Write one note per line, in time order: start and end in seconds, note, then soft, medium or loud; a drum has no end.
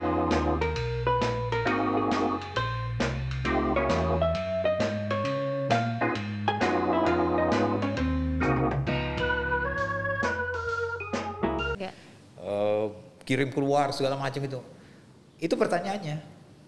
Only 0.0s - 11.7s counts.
0.00 0.29 F2 medium
0.00 0.55 B3 medium
0.00 0.55 C#4 medium
0.00 0.55 D#4 medium
0.00 0.55 F4 medium
0.00 0.56 G#4 medium
0.30 0.74 D#2 medium
0.30 snare medium
0.30 hi-hat pedal medium
0.30 ride medium
0.61 1.03 A#4 medium
0.61 ride medium
0.75 1.19 B1 medium
0.75 ride medium
1.07 1.48 B4 loud
1.20 1.64 A#1 medium
1.20 snare medium
1.20 hi-hat pedal medium
1.20 ride medium
1.52 1.94 A#4 medium
1.52 ride medium
1.65 2.09 G#1 medium
1.65 2.35 A#3 medium
1.65 2.35 C4 medium
1.65 2.35 D#4 medium
1.65 2.35 F#4 medium
1.65 2.35 G#4 medium
1.65 ride medium
1.97 2.52 G#4 medium
2.10 2.54 F#1 loud
2.10 snare medium
2.10 hi-hat pedal medium
2.10 ride medium
2.41 ride medium
2.55 2.99 A#1 medium
2.55 2.86 C5 medium
2.55 ride medium
2.99 3.43 C2 loud
2.99 snare medium
2.99 hi-hat pedal medium
2.99 ride medium
3.31 ride soft
3.44 3.88 C#2 medium
3.44 3.73 A3 medium
3.44 3.73 C4 medium
3.44 3.73 D#4 medium
3.44 3.73 F4 medium
3.44 3.73 G4 medium
3.44 ride medium
3.76 4.15 A#3 medium
3.76 4.15 C#4 medium
3.76 4.15 E4 medium
3.76 4.15 F#4 medium
3.76 4.15 G#4 medium
3.76 4.18 C#5 medium
3.89 4.33 E2 medium
3.89 snare medium
3.89 hi-hat pedal medium
3.89 ride medium
4.22 4.63 E5 loud
4.34 4.79 F#2 medium
4.34 ride medium
4.65 5.08 D#5 loud
4.78 5.23 G#2 medium
4.78 snare medium
4.78 hi-hat pedal medium
4.78 ride medium
5.10 5.67 C#5 loud
5.10 ride medium
5.24 5.68 C#3 medium
5.24 ride medium
5.69 5.98 A#2 loud
5.69 5.90 F5 loud
5.69 snare medium
5.69 hi-hat pedal medium
5.69 ride medium
6.01 6.08 A#2 soft
6.01 6.14 B3 medium
6.01 6.14 C#4 medium
6.01 6.14 D#4 medium
6.01 6.14 F4 medium
6.01 6.15 G#4 medium
6.15 6.59 G#2 medium
6.15 ride medium
6.48 6.62 G#4 medium
6.48 6.61 G#5 loud
6.60 7.04 F#2 medium
6.60 7.04 B3 medium
6.60 7.05 C#4 medium
6.60 7.05 D#4 medium
6.60 7.05 F4 medium
6.60 6.92 F#4 medium
6.60 7.05 G#4 medium
6.60 6.92 F#5 medium
6.60 snare medium
6.60 hi-hat pedal medium
6.60 ride medium
6.93 7.06 E4 medium
6.93 7.06 E5 loud
7.05 7.50 F2 medium
7.05 7.75 B3 medium
7.05 7.76 C#4 medium
7.05 7.76 D#4 medium
7.05 7.76 F4 medium
7.05 7.37 F4 medium
7.05 7.76 G#4 medium
7.05 7.36 F5 medium
7.05 ride medium
7.38 7.52 D#4 medium
7.38 7.51 D#5 loud
7.51 7.95 G#2 loud
7.51 7.82 B3 medium
7.51 7.82 B4 medium
7.51 snare medium
7.51 hi-hat pedal medium
7.51 ride medium
7.82 7.96 C#4 medium
7.82 7.96 C#5 loud
7.82 ride medium
7.97 8.40 D#2 medium
7.97 8.39 C4 medium
7.97 8.39 C5 medium
7.97 ride medium
8.40 8.85 C2 loud
8.40 8.69 A#3 medium
8.40 8.69 C4 medium
8.40 8.69 D#4 medium
8.40 8.69 F#4 medium
8.40 8.69 G#4 medium
8.40 hi-hat pedal medium
8.40 mid tom medium
8.56 mid tom medium
8.71 mid tom medium
8.86 9.73 C#2 medium
8.86 10.14 F3 medium
8.86 10.15 B3 medium
8.86 10.15 D#4 medium
8.86 kick medium
8.86 crash medium
9.17 9.65 B4 loud
9.17 kick medium
9.17 ride medium
9.65 10.25 C#5 loud
9.77 10.19 G#1 medium
9.77 open hi-hat soft
10.22 10.64 F1 medium
10.22 10.55 B4 medium
10.22 snare medium
10.22 closed hi-hat medium
10.54 10.96 A#4 medium
10.54 open hi-hat soft
10.67 11.39 F#1 medium
10.67 open hi-hat soft
11.00 11.42 G#4 medium
11.13 snare medium
11.13 closed hi-hat medium
11.43 11.56 C#2 medium
11.43 11.57 F#3 medium
11.43 11.57 A#3 medium
11.43 11.57 E4 medium
11.43 11.57 G#4 medium
11.57 11.75 C#2 medium
11.57 11.75 A#4 loud
11.57 open hi-hat soft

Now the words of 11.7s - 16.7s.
Ya. Uh, kirim keluar segala macam itu. Itu pertanyaannya.